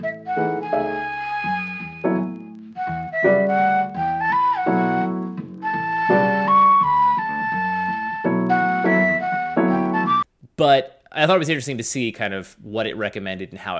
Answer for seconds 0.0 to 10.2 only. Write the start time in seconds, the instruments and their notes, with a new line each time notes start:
0.00 upright bass A1, flute E5
0.27 flute F#5
0.36 grand piano E3 A3 D#4 G#4 B4
0.60 flute G#5, muted upright bass stroke
0.72 upright bass C#2, grand piano A3 D#4 G#4 C#5 E5
1.44 upright bass F#2
1.80 upright bass E2
2.04 grand piano F#3 B3 E4 A4 C#5
2.16 upright bass A2
2.75 flute F#5, muted upright bass stroke
2.87 upright bass E2
3.11 flute E5, muted upright bass stroke
3.22 upright bass F#2, grand piano C#3 G3 F#4 B4 D5
3.46 flute F#5, muted upright bass stroke
3.58 upright bass D2
3.94 upright bass E2, flute G5
4.20 flute A5
4.30 upright bass A1, flute B5
4.57 flute F#5
4.66 upright bass B1, grand piano F#3 B3 E4 A4 C#5
5.01 upright bass A1
5.37 upright bass F#1
5.63 flute A5
5.73 upright bass A1
6.09 upright bass B1, grand piano C#3 G3 F#4 B4 D5
6.45 upright bass C#2, flute C#6
6.81 upright bass D2, flute B5
7.17 upright bass E2, flute A5
7.28 upright bass D2
7.40 upright bass B1
7.52 upright bass F#2
7.88 upright bass A2
8.12 muted upright bass stroke
8.24 upright bass B2, grand piano F#3 B3 E4 A4 C#5
8.49 flute F#5
8.60 upright bass A2
8.84 grand piano F#3 B3 E4 A4 C#5, flute E5, muted upright bass stroke
8.96 upright bass F#2
9.09 upright bass E2
9.20 upright bass D2, flute F#5
9.32 upright bass E2
9.56 grand piano F#3 B3 E4 A4 C#5
9.68 upright bass D2, flute G5
9.93 flute A5
10.03 upright bass B1, flute D6